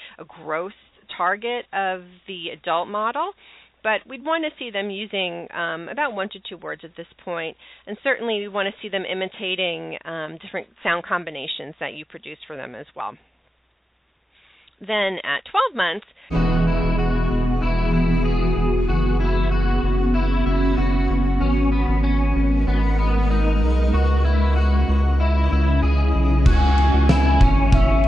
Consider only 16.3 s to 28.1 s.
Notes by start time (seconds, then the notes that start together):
Already playing: E3 G#3 B3 G#4
16.35 E1 E3 B3 F#4 G#4
16.67 E4
16.83 E1
16.98 F#4
17.31 E1
17.62 E1 E4
17.93 E4
18.25 G#4
18.57 E1
18.88 F#1 B3 C#4 F#4
19.20 E4
19.51 F#4
19.83 F#1
20.14 E4
20.46 F#1 E4
20.77 F#1 F#4
21.10 F#1
21.40 G#1 G#3 C#4 A#4 B4 D#5
21.72 B3
21.88 G#1
22.03 C#4
22.36 G#1
22.67 G#1 B3
22.99 B3
23.30 D#4
23.62 B1
23.93 C#2 C#3 C#4 E4 F#4
24.24 E4
24.56 F#4
24.89 C#2
25.20 E4
25.52 C#2 E4
25.82 C#2 G#4
26.15 B1
26.46 C#2 C#3 G#3 B3 E4 F#4 G#5, kick, crash
26.78 ride
26.94 C#2
27.09 E4, snare, ride, tambourine
27.40 G#1 C#4, kick, ride
27.72 C#4 E5, kick, ride
28.04 ride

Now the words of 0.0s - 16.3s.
a gross target of the adult model but we'd want to see them using um, about one to two words at this point, and certainly we want to see them imitating um, different sound combinations that you produce for them as well. Then at 12 months,